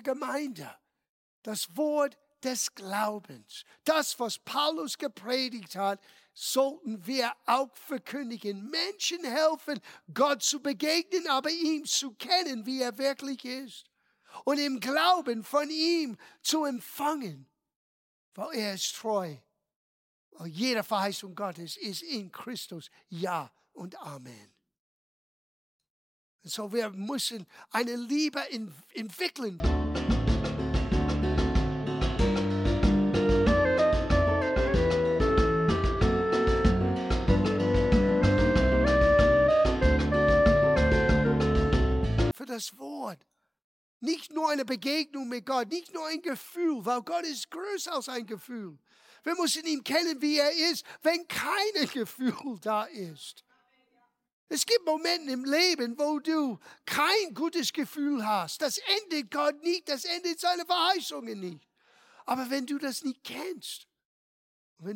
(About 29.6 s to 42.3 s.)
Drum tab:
CC |----------------|x---------------|----------------|----------------|
RD |x-xxx-xxx-xxx-xx|--xxx-xxx-xxx-xx|x-xxx-xxx-xxx-xx|x-xxx-xxx-xxx-xx|
SD |r-rr-r-r-r-rr--r|-r--r-r-r-r-r--r|-r--r-r-r-r-r--r|-r--r-r-r-r-r--r|
BD |o--oo--oo--oo--o|o--oo--oo--oo--o|o--oo--oo--oo--o|o--oo--oo--oo--o|

CC |----------------|
RD |x-xxx-xxx-xxx-xx|
SD |-r--r-r-r-r-r--r|
BD |o--oo--oo--oo--o|